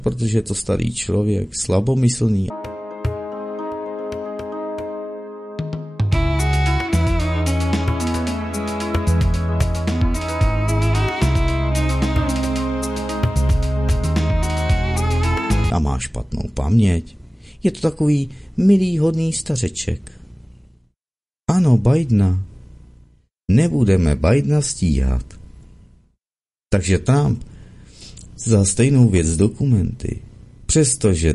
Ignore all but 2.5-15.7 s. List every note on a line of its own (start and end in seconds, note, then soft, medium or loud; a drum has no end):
2.50 5.05 G#3 medium
2.50 3.31 C4 medium
2.50 3.58 D#4 medium
2.50 5.05 D#4 medium
2.50 4.25 G#4 medium
2.55 5.05 G#4 medium
2.64 2.90 C5 medium
2.64 cajon slap medium
2.91 3.85 C5 medium
3.05 6.17 G#3 medium
3.05 cajon bass medium
3.32 3.98 C4 medium
3.59 4.52 D#4 medium
3.72 cajon slap soft
3.77 5.05 C5 medium
3.86 4.78 C5 medium
3.99 6.19 C4 medium
4.12 cajon slap medium
4.25 6.39 G#4 medium
4.39 cajon slap medium
4.52 6.72 D#4 medium
4.78 6.19 C5 medium
4.78 cajon slap medium
5.59 high tom medium
5.73 high tom medium
6.00 mid tom medium
6.12 6.76 C#2 loud
6.12 10.41 C#4 medium
6.12 7.60 C#4 medium
6.12 6.41 E4 loud
6.12 kick loud
6.12 open hi-hat medium
6.12 shaker soft
6.39 6.92 F#4 loud
6.39 8.53 G#4 medium
6.39 shaker medium
6.53 cajon slap soft
6.53 open hi-hat soft
6.53 shaker soft
6.66 7.87 E4 loud
6.66 open hi-hat medium
6.66 shaker soft
6.80 11.29 D#5 medium
6.80 cajon slap medium
6.92 9.03 E2 medium
6.92 7.21 E4 loud
6.92 8.14 B4 medium
6.92 snare medium
6.92 open hi-hat soft
6.92 shaker medium
7.07 kick loud
7.07 open hi-hat soft
7.07 shaker soft
7.19 7.45 D#4 loud
7.19 9.33 C#5 medium
7.19 open hi-hat medium
7.19 shaker soft
7.34 9.47 G#3 medium
7.41 10.41 E5 medium
7.46 8.01 C#4 loud
7.46 open hi-hat medium
7.46 shaker medium
7.60 8.26 C#4 loud
7.60 open hi-hat soft
7.60 shaker soft
7.73 snare medium
7.73 open hi-hat soft
7.73 shaker soft
7.87 8.80 E4 loud
7.87 cajon bass medium
8.00 8.28 B3 medium
8.00 open hi-hat soft
8.00 shaker medium
8.07 open hi-hat medium
8.14 9.07 B4 medium
8.14 cajon slap medium
8.14 open hi-hat soft
8.14 shaker soft
8.27 8.53 A3 loud
8.27 9.74 C#4 medium
8.27 open hi-hat medium
8.27 shaker soft
8.53 9.57 G#3 medium
8.53 10.67 G#4 medium
8.53 shaker medium
8.68 cajon slap soft
8.68 open hi-hat soft
8.68 shaker soft
8.80 10.01 E4 loud
8.80 open hi-hat medium
8.80 shaker soft
8.94 cajon bass medium
8.94 cajon slap medium
9.07 10.37 E2 medium
9.07 10.28 B4 medium
9.07 open hi-hat soft
9.07 shaker medium
9.21 kick loud
9.21 cajon bass medium
9.21 open hi-hat soft
9.21 shaker soft
9.34 10.47 C#5 medium
9.34 open hi-hat medium
9.34 shaker soft
9.48 10.46 G#3 medium
9.60 cajon bass loud
9.60 kick medium
9.60 open hi-hat medium
9.60 shaker medium
9.75 10.47 C#4 medium
9.75 open hi-hat soft
9.75 shaker soft
9.87 10.16 B3 medium
9.87 snare medium
9.87 cajon slap medium
9.87 open hi-hat soft
9.87 shaker soft
10.01 11.00 E4 loud
10.01 kick loud
10.14 10.70 D#4 loud
10.14 open hi-hat soft
10.14 shaker medium
10.21 open hi-hat soft
10.28 10.47 B4 medium
10.28 open hi-hat soft
10.28 shaker soft
10.41 11.04 G#1 loud
10.41 14.70 G#3 medium
10.41 11.88 C4 medium
10.41 kick loud
10.41 open hi-hat medium
10.41 shaker soft
10.68 10.96 E4 loud
10.68 12.82 G#4 medium
10.68 shaker medium
10.79 15.66 C4 medium
10.79 cajon slap soft
10.79 open hi-hat soft
10.79 shaker soft
10.94 12.15 D#4 loud
10.94 11.23 F#4 loud
10.94 open hi-hat medium
10.94 shaker soft
11.06 14.70 C5 medium
11.06 cajon slap medium
11.21 13.32 C2 medium
11.21 11.74 E4 loud
11.21 11.48 C5 medium
11.21 snare medium
11.21 open hi-hat soft
11.21 shaker medium
11.35 kick loud
11.35 open hi-hat soft
11.35 shaker soft
11.48 12.42 C5 medium
11.48 open hi-hat medium
11.48 shaker soft
11.62 13.75 G#3 medium
11.75 12.00 D#4 loud
11.75 open hi-hat medium
11.75 shaker medium
11.89 12.55 C4 medium
11.89 open hi-hat soft
11.89 shaker soft
12.01 12.30 D#4 medium
12.01 snare medium
12.01 open hi-hat soft
12.01 shaker soft
12.16 13.08 D#4 loud
12.16 cajon bass medium
12.28 12.82 C4 medium
12.28 open hi-hat soft
12.28 shaker medium
12.36 open hi-hat medium
12.43 13.35 C5 medium
12.43 cajon slap medium
12.43 open hi-hat soft
12.43 shaker soft
12.55 14.03 C4 medium
12.55 open hi-hat medium
12.55 shaker soft
12.82 14.96 G#4 medium
12.82 shaker medium
12.96 cajon slap soft
12.96 open hi-hat soft
12.96 shaker soft
13.09 14.30 D#4 loud
13.09 open hi-hat soft
13.09 shaker soft
13.23 cajon bass medium
13.23 cajon slap medium
13.36 14.03 C2 medium
13.36 13.62 C5 medium
13.36 open hi-hat soft
13.36 shaker medium
13.49 cajon bass medium
13.49 kick loud
13.49 open hi-hat soft
13.49 shaker soft
13.62 14.57 C5 medium
13.62 open hi-hat medium
13.62 shaker soft
13.77 14.75 G#3 medium
13.89 cajon bass medium
13.89 kick medium
13.89 open hi-hat medium
13.89 shaker medium
14.03 14.66 D#2 medium
14.03 14.76 C4 loud
14.03 open hi-hat soft
14.03 shaker soft
14.16 14.44 D#4 medium
14.16 cajon slap medium
14.16 snare medium
14.16 open hi-hat soft
14.16 shaker soft
14.30 15.29 D#4 medium
14.30 kick loud
14.43 14.98 F#4 loud
14.43 open hi-hat soft
14.43 shaker medium
14.50 open hi-hat soft
14.57 14.76 C5 medium
14.57 open hi-hat soft
14.57 shaker soft
14.70 15.33 E1 loud
14.70 15.70 E3 medium
14.70 15.70 C#4 medium
14.70 kick loud
14.70 open hi-hat medium
14.70 shaker soft
14.96 15.70 G#4 medium
14.96 15.25 G#4 loud
14.96 shaker medium
15.11 cajon slap soft
15.11 open hi-hat soft
15.11 shaker soft
15.23 15.70 E4 loud
15.23 15.43 A4 loud
15.23 open hi-hat medium
15.23 shaker soft
15.30 15.70 B3 medium
15.37 cajon slap medium
15.43 15.52 A4 medium
15.50 15.70 G#1 medium
15.50 15.70 G#4 loud
15.50 15.70 B4 medium
15.50 snare medium
15.50 open hi-hat soft
15.50 shaker medium
15.64 kick loud
15.64 open hi-hat soft
15.64 shaker soft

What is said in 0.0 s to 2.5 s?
protože je to starý člověk, slabomyslný